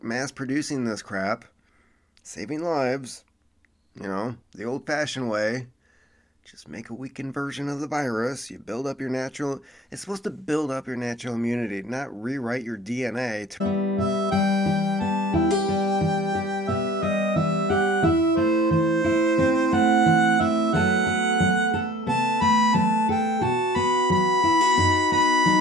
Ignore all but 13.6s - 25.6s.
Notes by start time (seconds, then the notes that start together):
Already playing: E3 G3 G4 E5
13.65 B3
13.98 B2 E5
14.31 G3 G5
14.66 E3 G4
15.00 B3 A5
15.33 E2 E4 G5
15.51 G4
15.68 G3
16.01 E3
16.35 G4
16.68 B2 B3 E5
17.02 G3 D#5
17.36 E3 B3 E5
17.70 G4 F#5
18.02 E2 E4 E5
18.37 A3 C5
18.71 E3 C5
19.04 E4
19.38 E2 C4
19.72 A3 F#5
20.06 E3 C4
20.40 E4 E5
20.73 F#2 F#3 A3 B3 A4 F#5
21.06 A3
21.40 F#3
21.74 A4
22.07 C3 B3 A5
22.41 A3 B5
22.74 F#3 B3 A5
23.09 A4 G5
23.41 B2 F#4 A5
23.76 B3 B5
24.10 F#3 B5
24.43 E4
24.61 F#4
24.77 F#2 D#4
25.12 B3 B5
25.46 F#3 D#4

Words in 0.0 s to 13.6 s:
mass producing this crap, saving lives, you know, the old fashioned way. Just make a weakened version of the virus. You build up your natural. It's supposed to build up your natural immunity, not rewrite your DNA to